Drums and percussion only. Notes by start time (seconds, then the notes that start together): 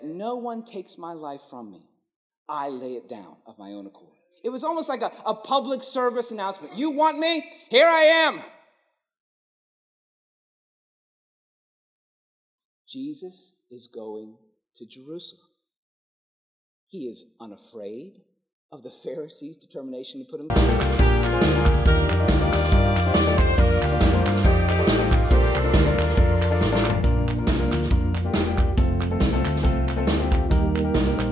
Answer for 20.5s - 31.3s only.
20.56 kick, snare, ride
20.80 snare, clap, ride
20.90 snare
20.99 kick, ride
21.24 clap, ride
21.41 snare, ride
21.66 kick, clap, ride
21.85 kick, ride
22.09 clap, ride
22.28 kick, snare, ride
22.53 snare, clap, ride
22.63 snare
22.72 kick, ride
22.97 clap, ride
23.15 snare, ride
23.39 kick, clap, ride
23.58 kick, ride
23.82 clap, ride
24.01 kick, snare, ride
24.25 snare, clap, ride
24.36 snare
24.45 kick, ride
24.69 clap, ride
24.87 snare, ride
25.11 kick, clap, ride
25.31 kick, ride
25.55 clap, ride
25.74 kick, snare, ride
25.98 snare, clap, ride
26.09 snare
26.17 kick, ride
26.42 clap, ride
26.61 snare
26.75 snare
26.85 clap
26.90 floor tom
27.04 kick, closed hi-hat
27.28 clap, closed hi-hat
27.47 kick, snare, closed hi-hat
27.72 snare, clap, closed hi-hat
27.82 snare
27.90 kick, closed hi-hat
28.15 clap, closed hi-hat
28.34 snare, closed hi-hat
28.58 kick, clap, closed hi-hat
28.77 kick, closed hi-hat
29.01 clap, closed hi-hat
29.20 kick, snare, closed hi-hat
29.45 clap, closed hi-hat
29.56 snare
29.64 kick, closed hi-hat
29.89 clap, closed hi-hat
30.07 snare, closed hi-hat
30.32 kick, clap, closed hi-hat
30.51 kick, closed hi-hat
30.75 clap, closed hi-hat
30.94 kick, snare, closed hi-hat
31.20 clap, closed hi-hat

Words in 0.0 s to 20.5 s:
no one takes my life from me. I lay it down of my own accord. It was almost like a, a public service announcement. You want me? Here I am. Jesus is going to Jerusalem. He is unafraid of the Pharisees' determination to put him